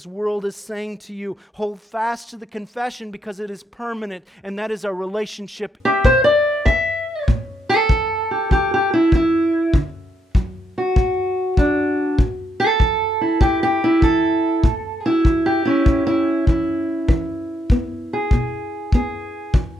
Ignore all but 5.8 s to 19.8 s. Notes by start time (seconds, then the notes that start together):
5.85 G4 E5
6.04 B2 C5, kick
6.24 D5
6.65 G#4 E5, kick
7.28 A2, kick
7.69 A4
7.89 E3, kick
8.31 G4
8.51 E3 G4, kick
8.74 G4
8.93 E4
9.12 E3 E4, kick
9.73 D3, kick
10.35 F#3, kick
10.78 F#4
10.96 A2, kick
11.57 F#3 D4, kick
12.18 A2, kick
12.60 A4
12.80 E3, kick
13.21 E4
13.41 A2 G4, kick
13.63 G4
13.84 E4
14.02 E3 A4, kick
14.63 A2, kick
15.06 E4
15.25 E3, kick
15.46 G4
15.65 C#4 E4
15.86 A2, kick
16.07 E4
16.47 E3 E4, kick
17.08 E3, kick
17.70 B3, kick
18.13 G#4
18.31 B2, kick
18.92 B3 G#4, kick
19.54 E3, kick